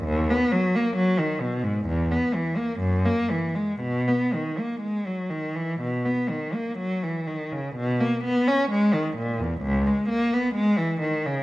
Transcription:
\new Staff \with { instrumentName = "Cello" } { \clef bass \time 4/4 \key b \major \tempo 4 = 64 dis,16 b16 fis16 ais16 fis16 dis16 b,16 gis,16 e,16 b16 e16 ais16 fis,16 ais16 e16 gis16 | b,16 b16 dis16 ais16 gis16 fis16 dis16 e16 b,16 b16 dis16 ais16 fis16 e16 dis16 cis16 | b,16 ais16 b16 cis'16 gis16 dis16 ais,16 e,16 cis,16 gis16 ais16 b16 gis16 e16 dis16 cis16 | }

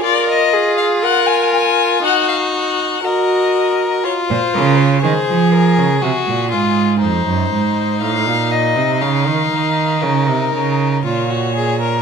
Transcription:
<<
  \new Staff \with { instrumentName = "Violin" } { \time 4/4 \key bes \phrygian \tempo 4 = 60 d''16 ees''8 f''16 ges''16 aes''16 aes''8 ges''16 f''16 ges''8 ees''4 | des''16 c''16 bes'16 des''16 c''8 bes'8 aes'4 c''4 | f''8 ees''8 f''4 bes'4 des''4 | }
  \new Staff \with { instrumentName = "Viola" } { \time 4/4 \key bes \phrygian bes'8 aes'8 bes'4 ees'4 ges'4 | r1 | r1 | }
  \new Staff \with { instrumentName = "Violin" } { \time 4/4 \key bes \phrygian f'2 ges'4 bes'4 | f'4 aes'4 ges'8 f'8 ees'4~ | ees'2. f'16 ges'16 aes'16 bes'16 | }
  \new Staff \with { instrumentName = "Cello" } { \clef bass \time 4/4 \key bes \phrygian r1 | r16 bes,16 des8 ees16 f8 des16 c16 bes,16 aes,8 f,16 ges,16 aes,8 | a,16 bes,8 c16 des16 ees16 ees8 des16 c16 des8 bes,4 | }
>>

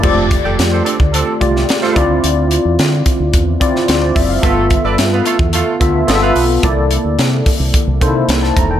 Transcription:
<<
  \new Staff \with { instrumentName = "Horn section" } { \time 4/4 \key f \major \tempo 4 = 109 <c' d' a'>8 r16 <g' a' d''>16 r16 <g' a' c''>16 <c' d' a'>16 r16 <c' d' a'>8 r8. <f' a' c''>8 r16 | r1 | <a f' a'>8 r16 <a' b' d''>16 r16 <b f' b'>16 <a f' a'>16 r16 <a f' a'>8 r8. <b f' b'>8 r16 | r1 | }
  \new Staff \with { instrumentName = "Tine electric piano" } { \time 4/4 \key f \major << { r1 | r2. c''16 d''16 e''16 f''16~ | f''16 r2. r8. | r2. r16 a''16 bes''16 g''16 | } \\ { <aes a f' g' d''>4. r4 <a f' g' d''>4 <c' e' f' d''>8~ | <c' e' f' d''>4 r4. <c' e' f' d''>4 r8 | <b f' a' e''>4. r4 <b f' a' e''>8 <b f' a' ees'' e''>4 | <bes e' a' d''>4. r4 <bes ees' e' a' c''>4 r8 | } >> }
  \new Staff \with { instrumentName = "Fingered electric bass" } { \clef bass \time 4/4 \key f \major f,,8. f,,16 f,8 r16 d,8 r16 c,8 r8 d,8 | d,8. e,16 d8 r16 d,16 e,8 r8 d,8 ges,,8 | g,,8. g,,16 g,8 r16 e,8 r16 d,8 g,,8 b,,8 | c,8. d,16 c8 r16 c,16 r16 c,16 c8 c,8 e,,8 | }
  \new DrumStaff \with { instrumentName = "Drums" } \drummode { \time 4/4 <cymc bd>8 <hh bd>8 <hh sn>8 hh16 bd16 hh8 <hh bd>16 sn16 <hh sn>16 sn16 <hh bd>8 | hh8 hh8 <hh sn>8 <hh bd>8 <hh bd>8 <hh bd>16 sn16 <hh sn>8 <hho bd>8 | <hh bd>8 <hh bd>8 <hh sn>8 hh16 bd16 hh8 <hh bd>8 <hh sn>8 hho8 | <hh bd>8 hh8 <hh sn>8 <hho bd>8 <hh bd>8 <hh bd>8 <hh sn>16 sn16 <hh bd>8 | }
>>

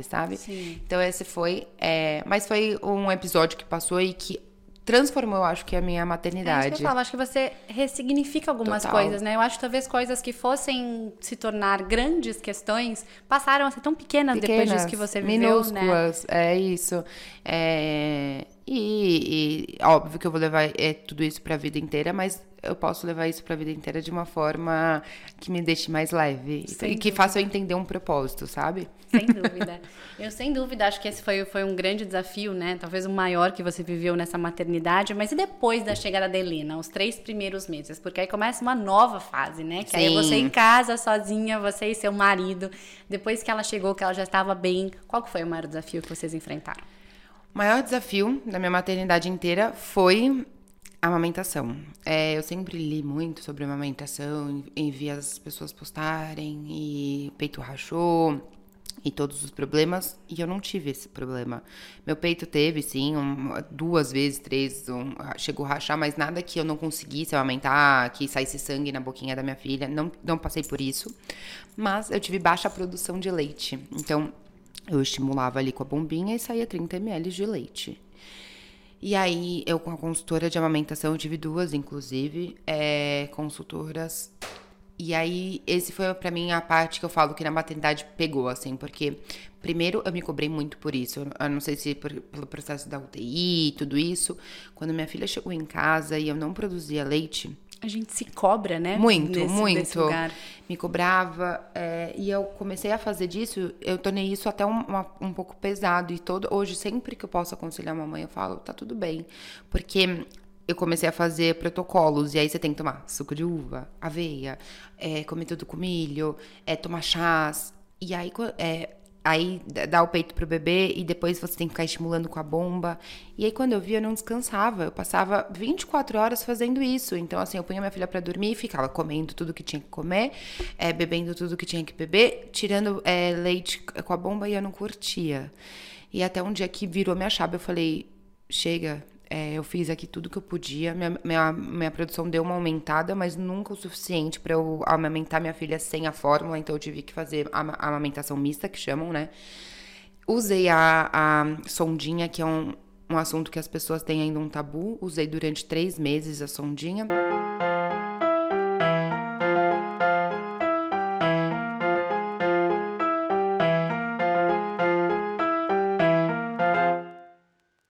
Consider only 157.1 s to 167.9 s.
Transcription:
\new Staff \with { instrumentName = "Grand piano" } { \time 4/4 \key f \minor \tempo 4 = 200 <f f' f''>8 <aes aes' aes''>4 <f f' f''>4 <aes aes' aes''>4 <e' e'' e'''>8~ | <e' e'' e'''>8 <g g' g''>4 <e e' e''>4 <bes bes' bes''>4 <f f' f''>8 | <f f' f''>8 <aes aes' aes''>4 <f f' f''>4 <aes aes' aes''>4 <e' e'' e'''>8~ | <e' e'' e'''>8 <g g' g''>4 <e e' e''>4 <bes bes' bes''>4 <f f' f''>8 |
<f f' f''>8 <aes aes' aes''>4 <f f' f''>4 <aes aes' aes''>4 <e' e'' e'''>8~ | <e' e'' e'''>8 <g g' g''>4 <e e' e''>4 <bes bes' bes''>4 <f f' f''>8 | <f f' f''>8 <aes aes' aes''>4 <f f' f''>4 <aes aes' aes''>4 <e' e'' e'''>8~ | <e' e'' e'''>8 <g g' g''>4 <e e' e''>4 <bes bes' bes''>4 <f f' f''>8 |
<f c' f' aes' c'' f''>8 r2. r8 | }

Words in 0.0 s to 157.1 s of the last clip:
sabe? Sim. Então esse foi. é, mas foi um episódio que passou e que transformou, eu acho que, a minha É isso maternidade. que eu falo, acho que você ressignifica algumas Total. coisas, né? Eu acho que talvez coisas que fossem se tornar grandes questões passaram a ser tão pequenas, depois disso que você viveu, né? minúsculas, é isso. É, e, e óbvio que eu vou levar é, tudo isso pra vida inteira, mas eu posso levar isso pra vida inteira de uma forma que me deixe mais leve Sem e que faça eu entender um propósito, sabe? Sem dúvida. Eu, sem dúvida, acho que esse foi, foi um grande desafio, né? Talvez o maior que você viveu nessa maternidade. Mas e depois da chegada da Helena, os três primeiros meses? Porque aí começa uma nova fase, né? Que aí é Sim. você em casa, sozinha, você e seu marido. Depois que ela chegou, que ela já estava bem, qual foi o maior desafio que vocês enfrentaram? O maior desafio da minha maternidade inteira foi a amamentação. É, eu sempre li muito sobre amamentação, e vi as pessoas postarem e peito rachou e todos os problemas, e eu não tive esse problema. Meu peito teve, sim, um- duas vezes, três, um- chegou a rachar, mas nada que eu não conseguisse amamentar, que saísse sangue na boquinha da minha filha, não, não passei por isso. Mas eu tive baixa produção de leite, então eu estimulava ali com a bombinha e saía 30 ml de leite. E aí, eu com a consultora de amamentação, eu tive duas, inclusive, é, consultoras. E aí, esse foi pra mim a parte que eu falo que na maternidade pegou, assim, porque primeiro eu me cobrei muito por isso. Eu não sei se por, pelo processo da UTI e tudo isso. Quando minha filha chegou em casa e eu não produzia leite, a gente se cobra, né? Muito, Nesse- muito. lugar. Me cobrava. é, e eu comecei a fazer disso, eu tornei isso até um, uma- um pouco pesado. E todo, hoje, sempre que eu posso aconselhar uma mãe, eu falo, tá tudo bem. Porque eu comecei a fazer protocolos. E aí você tem que tomar suco de uva, aveia, é, comer tudo com milho, é, tomar chás. E aí, é, aí dá o peito pro bebê e depois você tem que ficar estimulando com a bomba. E aí, quando eu vi, eu não descansava. Eu passava 24 horas fazendo isso. Então, assim, eu punha minha filha pra dormir ficava comendo tudo que tinha que comer, é, bebendo tudo que tinha que beber, tirando é, leite com a bomba e eu não curtia. E até um dia que virou minha chave, eu falei: chega. É, eu fiz aqui tudo que eu podia. Minha, minha, minha produção deu uma aumentada, mas nunca o suficiente pra eu amamentar minha filha sem a fórmula. Então eu tive que fazer a a amamentação mista, que chamam, né? Usei a, a sondinha, que é um, um assunto que as pessoas têm ainda um tabu. Usei durante três meses a sondinha.